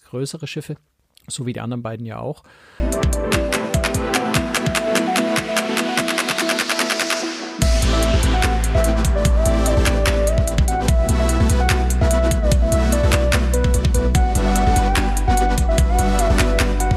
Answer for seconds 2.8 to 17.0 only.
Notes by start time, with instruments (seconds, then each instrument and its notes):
Already playing: 808-style bass A1, synth pluck G3 B3 C4 E4, supersaw synth A3 C4 E4 G4 B4, ambient pad G4 B4 A5, riser
2.83 soft synth lead E5
2.92 808-style bass A1, supersaw synth A3 C4 E4 G4 D5, closed hi-hat
3.03 kick
3.13 soft synth lead D5, closed hi-hat
3.24 808-style bass A1, supersaw synth A3 C4 E4 G4 A4
3.31 808-style bass A1, synth pluck G3 C4 B4, supersaw synth A3 C4 E4 G4 B4, soft synth lead D5, kick, clap, closed hi-hat
3.35 synth pluck E4
3.54 808-style bass A1, supersaw synth A3 C4 E4 G4 B4, clap, closed hi-hat
3.74 soft synth lead E5, kick, closed hi-hat
3.85 808-style bass A1, supersaw synth A3 C4 E4 G4 B4, clap
3.94 kick, closed hi-hat
4.15 soft synth lead F#5, clap, closed hi-hat
4.33 808-style bass B1, synth pluck F#3 A3 B3 E4, supersaw synth A3 B3 E4 F#4 B4, ambient pad A4 E5 F#5 B5, soft synth lead E5, kick, clap, closed hi-hat
4.56 808-style bass B1, supersaw synth A3 B3 E4 F#4 E5, clap, closed hi-hat
4.66 soft synth lead E5, kick
4.76 clap, closed hi-hat
4.87 808-style bass B1, supersaw synth A3 B3 E4 F#4 A4
4.95 808-style bass B1, synth pluck F#3 A3 B3 E4, supersaw synth A3 B3 E4 F#4 B4, clap, closed hi-hat
5.07 soft synth lead F#5
5.15 808-style bass B1, synth pluck F#3 A3 B3, supersaw synth A3 B3 E4 F#4 B4, soft synth lead E5, clap, closed hi-hat
5.19 synth pluck E4
5.37 808-style bass B1, supersaw synth A3 B3 E4 F#4 E5, kick, clap, closed hi-hat
5.48 soft synth lead E5
5.58 clap, closed hi-hat
5.68 808-style bass B1, supersaw synth A3 B3 E4 F#4 A4
5.76 808-style bass B1, synth pluck F#3 A3 B3, supersaw synth A3 B3 E4 F#4 B4, clap, closed hi-hat
5.80 synth pluck E4
5.89 soft synth lead F#5
5.97 808-style bass B1, synth pluck F#3 A3 B3, supersaw synth A3 B3 E4 F#4 B4, soft synth lead E5, kick, clap, closed hi-hat
6.01 synth pluck E4
6.09 clap
6.19 808-style bass B1, supersaw synth A3 B3 E4 F#4 E5, clap, closed hi-hat
6.30 soft synth lead E5, kick, clap
6.37 808-style bass B1, synth pluck F#3 A3 B3 E4, supersaw synth A3 B3 E4 F#4 B4, soft synth lead E5, clap, closed hi-hat
6.50 clap
6.60 808-style bass B1, supersaw synth A3 B3 E4 F#4 E5, kick, clap, closed hi-hat
6.71 soft synth lead E5, clap
6.78 808-style bass B1, synth pluck F#3 A3 B3, supersaw synth A3 B3 E4 F#4 B4, soft synth lead E5, clap, closed hi-hat
6.82 synth pluck E4
6.91 clap
6.99 808-style bass B1, synth pluck F#3 A3 B3 E4, supersaw synth A3 B3 E4 F#4 B4, soft synth lead E5, kick, clap, closed hi-hat
7.11 clap
7.19 synth pluck F#3 A3 B3 E4
7.39 synth pluck F#3 A3 B3
7.43 synth pluck E4
7.62 808-style bass A1, supersaw synth A3 C4 E4 G4 B4, ambient pad A3 C4 G4, soft synth lead E5, kick, closed hi-hat, crash, downlifter
7.82 808-style bass A1, supersaw synth A3 C4 E4 G4 D5, closed hi-hat
7.93 soft synth lead E5
8.03 closed hi-hat
8.13 808-style bass A1, supersaw synth A3 C4 E4 G4 A4
8.23 808-style bass A1, supersaw synth A3 C4 E4 G4 B4, closed hi-hat
8.34 soft synth lead F#5
8.43 808-style bass A1, supersaw synth A3 C4 E4 G4 B4, clap, closed hi-hat
8.64 closed hi-hat
8.75 808-style bass A1, supersaw synth A3 C4 E4 G4 B4, soft synth lead E5
8.84 closed hi-hat
9.05 kick, closed hi-hat
9.15 soft synth lead D5
9.25 808-style bass A1, supersaw synth A3 C4 E4 G4 B4, kick, closed hi-hat
9.36 soft synth lead E5
9.46 808-style bass A1, supersaw synth A3 C4 E4 G4 D5, closed hi-hat
9.66 soft synth lead D5, closed hi-hat
9.77 808-style bass A1, supersaw synth A3 C4 E4 G4 A4
9.86 808-style bass A1, supersaw synth A3 C4 E4 G4 B4, soft synth lead D5, clap, closed hi-hat
10.07 808-style bass A1, supersaw synth A3 C4 E4 G4 B4, clap, closed hi-hat
10.27 soft synth lead E5, closed hi-hat
10.38 808-style bass A1, supersaw synth A3 C4 E4 G4 B4, kick
10.48 closed hi-hat
10.58 kick
10.68 soft synth lead F#5, closed hi-hat
10.88 808-style bass B1, supersaw synth A3 B3 E4 F#4 B4, ambient pad B3 E4, soft synth lead E5, kick, closed hi-hat
11.09 808-style bass B1, supersaw synth A3 B3 E4 F#4 E5, closed hi-hat
11.19 soft synth lead E5
11.29 closed hi-hat
11.40 808-style bass B1, supersaw synth A3 B3 E4 F#4 A4
11.50 808-style bass B1, supersaw synth A3 B3 E4 F#4 B4, closed hi-hat
11.60 soft synth lead F#5
11.70 808-style bass B1, supersaw synth A3 B3 E4 F#4 B4, clap, closed hi-hat
11.90 closed hi-hat
12.01 808-style bass B1, supersaw synth A3 B3 E4 F#4 B4, soft synth lead E5
12.11 closed hi-hat
12.31 kick, closed hi-hat
12.42 soft synth lead D5
12.52 808-style bass B1, supersaw synth A3 B3 E4 F#4 B4, kick, closed hi-hat
12.62 soft synth lead E5
12.72 808-style bass B1, supersaw synth A3 B3 E4 F#4 E5, closed hi-hat
12.92 soft synth lead D5, closed hi-hat
13.03 808-style bass B1, supersaw synth A3 B3 E4 F#4 A4
13.13 808-style bass B1, supersaw synth A3 B3 E4 F#4 B4, soft synth lead D5, clap, closed hi-hat
13.33 808-style bass B1, supersaw synth A3 B3 E4 F#4 B4, clap, closed hi-hat
13.53 soft synth lead B4, closed hi-hat
13.64 808-style bass B1, supersaw synth A3 B3 E4 F#4 E5, kick
13.74 808-style bass B1, supersaw synth A3 B3 E4 F#4 D5, closed hi-hat
13.85 kick
13.94 808-style bass B1, supersaw synth A3 B3 E4 F#4 D5, soft synth lead B4, closed hi-hat
14.15 808-style bass G1, ambient pad G3 D4 F#4 B4, supersaw synth G3 B3 D4 F#4 B4, soft synth lead F#5, kick, closed hi-hat
14.35 808-style bass G1, supersaw synth G3 B3 D4 F#4 E5, closed hi-hat
14.46 soft synth lead F#5
14.56 closed hi-hat
14.66 808-style bass G1, supersaw synth G3 B3 D4 F#4 A4
14.76 808-style bass G1, supersaw synth G3 B3 D4 F#4 B4, closed hi-hat
14.87 soft synth lead G5
14.96 808-style bass G1, supersaw synth G3 B3 D4 F#4 B4, clap, closed hi-hat
15.17 closed hi-hat
15.28 808-style bass G1, supersaw synth G3 B3 D4 F#4 B4, soft synth lead F#5
15.37 closed hi-hat
15.58 kick, closed hi-hat
15.68 soft synth lead E5
15.78 808-style bass G1, supersaw synth G3 B3 D4 F#4 B4, kick, closed hi-hat
15.89 soft synth lead F#5
15.99 808-style bass G1, supersaw synth G3 B3 D4 F#4 E5, closed hi-hat
16.19 soft synth lead E5, closed hi-hat
16.30 808-style bass G1, supersaw synth G3 B3 D4 F#4 A4
16.39 808-style bass G1, supersaw synth G3 B3 D4 F#4 B4, soft synth lead E5, clap, closed hi-hat
16.60 808-style bass G1, supersaw synth G3 B3 D4 F#4 B4, clap, closed hi-hat
16.80 soft synth lead F#5, closed hi-hat
16.91 808-style bass G1, supersaw synth G3 B3 D4 F#4 B4, kick